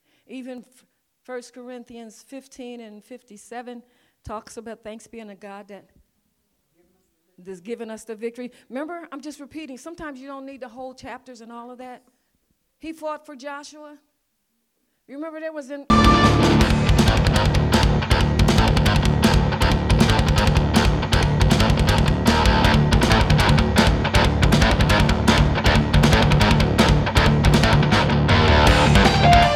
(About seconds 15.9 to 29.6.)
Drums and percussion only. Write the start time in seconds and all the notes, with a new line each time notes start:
16.04 kick, crash
16.24 snare
16.43 snare
16.61 kick, crash
16.70 kick
16.89 kick
16.99 snare, ride bell
17.08 kick
17.17 kick
17.27 kick
17.36 kick, ride bell
17.46 kick
17.55 kick
17.73 snare, ride bell
17.83 kick
18.11 kick, ride bell
18.21 kick
18.39 kick
18.48 snare, ride bell
18.58 kick
18.68 kick
18.77 kick
18.86 kick, ride bell
18.96 kick
19.05 kick
19.24 snare, ride bell
19.34 kick
19.62 kick, ride bell
19.72 kick
19.91 kick
20.00 snare, ride bell
20.10 kick
20.19 kick
20.29 kick
20.38 kick, ride bell
20.47 kick
20.57 kick
20.76 snare, ride bell
20.85 kick
21.13 kick, ride bell
21.23 kick
21.41 kick
21.51 snare, ride bell
21.60 kick
21.70 kick
21.79 kick
21.89 kick, ride bell
21.98 kick
22.08 kick
22.27 snare, ride bell
22.46 kick
22.65 kick, ride bell
22.74 kick
22.93 kick
23.03 snare, ride bell
23.12 kick
23.21 kick
23.30 kick
23.40 kick, ride bell
23.49 kick
23.59 kick
23.78 snare, ride bell
23.87 kick
24.15 kick, ride bell
24.25 kick
24.43 kick
24.52 snare, ride bell
24.62 kick
24.71 kick
24.81 kick
24.89 kick, ride bell
25.00 kick
25.09 kick
25.28 snare, ride bell
25.38 kick
25.66 kick, ride bell
25.75 kick
25.94 kick
26.03 snare, ride bell
26.13 kick
26.23 kick
26.32 kick
26.41 kick, ride bell
26.51 kick
26.60 kick
26.79 snare, ride bell
26.89 kick
27.17 kick, ride bell
27.26 kick
27.45 kick
27.54 snare, ride bell
27.63 kick
27.73 kick
27.92 snare
28.10 high tom
28.29 mid tom
28.48 floor tom
28.67 kick, crash, china
28.95 kick
29.05 snare, china
29.33 kick
29.42 china